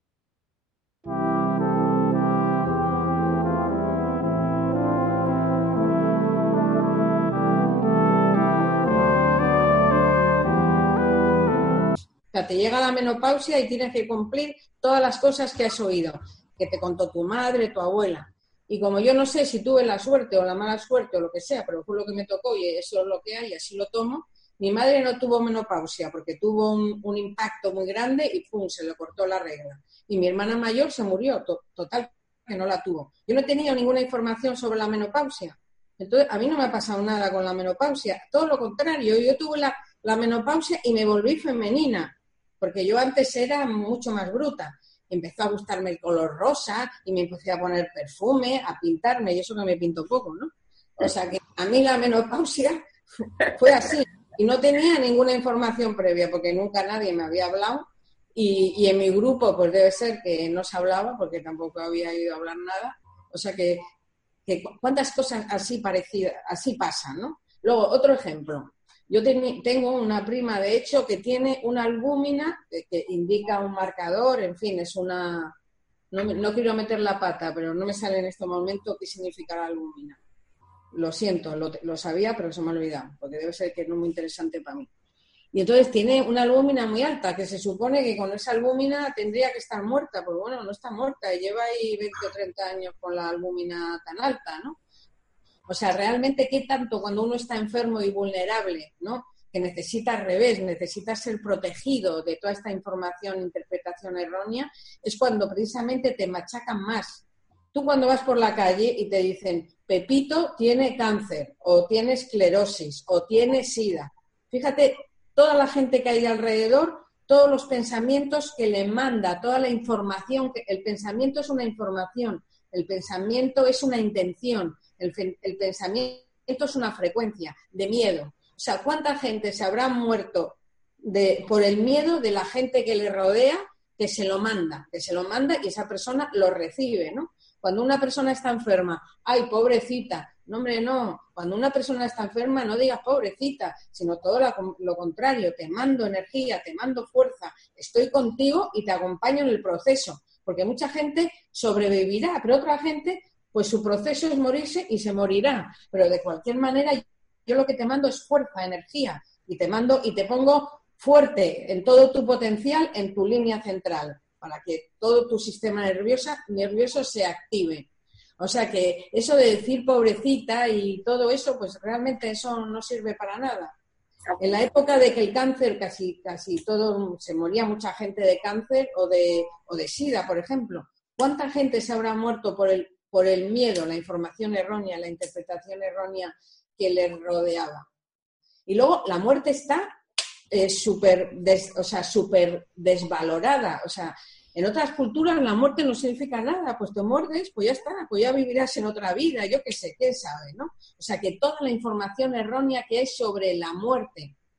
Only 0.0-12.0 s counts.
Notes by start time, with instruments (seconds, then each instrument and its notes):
1.06 tuba C2, french horn E3, trumpet C4 G4, trombone E4
1.60 trombone C4, trumpet A4
2.13 trombone E4, trumpet G4
2.65 tuba E2, trombone C4, trumpet G4
2.92 trombone B3
3.18 trombone A3
3.44 trumpet F4
3.69 trombone G3, trumpet E4
3.96 trombone B3
4.20 tuba A1, french horn E3, trombone C4, trumpet C4 E4
4.73 trombone D4, trumpet F4
4.98 trombone C4
5.25 trumpet E4
5.75 tuba C2, trombone A3, trumpet A3 E4
6.54 trumpet D4
6.82 trumpet E4
7.30 tuba C2, french horn E3, trombone G3, trumpet A3 G4
7.57 trombone B3
7.82 french horn E3, trumpet A3 A4, trombone A3
8.11 trombone G3
8.35 french horn E3, trumpet A3 G4, trombone E4
8.62 trombone C4
8.86 tuba D2, french horn F#3, trombone A3, trumpet D4 C5
9.14 trombone C4
9.39 french horn F#3, trombone B3, trumpet D4 D5
9.67 trombone A3
9.91 french horn F#3, trumpet D4 C5
10.44 tuba E2, french horn E3, trombone G3, trumpet B3 G4
10.97 french horn E3, trumpet B3 B4
11.48 tuba C2, french horn E3, trumpet A3 A4, trombone C4
11.78 trombone E4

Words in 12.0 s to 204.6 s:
O sea, te llega la menopausia y tienes que cumplir todas las cosas que has oído, que te contó tu madre, tu abuela. Y como yo no sé si tuve la suerte o la mala suerte o lo que sea, pero fue lo que me tocó y eso es lo que hay, así lo tomo, mi madre no tuvo menopausia porque tuvo un, un impacto muy grande y ¡pum! se le cortó la regla. Y mi hermana mayor se murió, total, que no la tuvo. Yo no tenido ninguna información sobre la menopausia. Entonces, a mí no me ha pasado nada con la menopausia. Todo lo contrario, yo tuve la menopausia y me volví femenina, porque yo antes era mucho más bruta. Empezó a gustarme el color rosa y me empecé a poner perfume, a pintarme, y eso que me pinto poco, ¿no? O sea que a mí la menopausia fue así. Y no tenía ninguna información previa, porque nunca nadie me había hablado y, en mi grupo, pues debe ser que no se hablaba, porque tampoco había ido a hablar nada. O sea que, cuántas cosas así parecidas, así pasan, ¿no? Luego, otro ejemplo. Yo tengo una prima, de hecho, que tiene una albúmina que, indica un marcador, en fin, es una... No, quiero meter la pata, pero no me sale en este momento qué significa la albúmina. Lo siento, lo, lo sabía, pero se me ha olvidado, porque debe ser que no es muy interesante para mí. Y entonces tiene una albúmina muy alta, que se supone que con esa albúmina tendría que estar muerta. Pues bueno, no está muerta lleva ahí 20 o 30 años con la albúmina tan alta, ¿no? O sea, realmente, ¿qué tanto cuando uno está enfermo y vulnerable, ¿no? Que necesita al revés, necesita ser protegido de toda esta información, interpretación errónea, es cuando precisamente te machacan más. Tú cuando vas por la calle y te dicen, Pepito tiene cáncer, o tiene esclerosis, o tiene sida. Fíjate toda la gente que hay alrededor, todos los pensamientos que le manda, toda la información, el pensamiento es una información, el pensamiento es una intención, el, pensamiento es una frecuencia de miedo. O sea, ¿cuánta gente se habrá muerto de, por el miedo de la gente que le rodea que se lo manda, que se lo manda y esa persona lo recibe, ¿no? Cuando una persona está enferma, ay, pobrecita, No, hombre, no. Cuando una persona está enferma, no digas pobrecita, sino todo lo contrario. Te mando energía, te mando fuerza, estoy contigo y te acompaño en el proceso. Porque mucha gente sobrevivirá, pero otra gente, pues su proceso es morirse y se morirá. Pero de cualquier manera, yo lo que te mando es fuerza, energía, y te mando y te pongo fuerte en todo tu potencial en tu línea central, para que todo tu sistema nervioso, nervioso se active. O sea que eso de decir pobrecita y todo eso, pues realmente eso no sirve para nada. En la época de que el cáncer casi, casi todo, se moría mucha gente de cáncer o de, o de SIDA, por ejemplo. ¿Cuánta gente se habrá muerto por el, por el miedo, la información errónea, la interpretación errónea que le rodeaba? Y luego la muerte está eh, súper o sea, super desvalorada. O sea, en otras culturas la muerte no significa nada, pues te muerdes, pues ya está, pues ya vivirás en otra vida, yo qué sé, qué sabe, ¿no? O sea que toda la información errónea que hay sobre la muerte,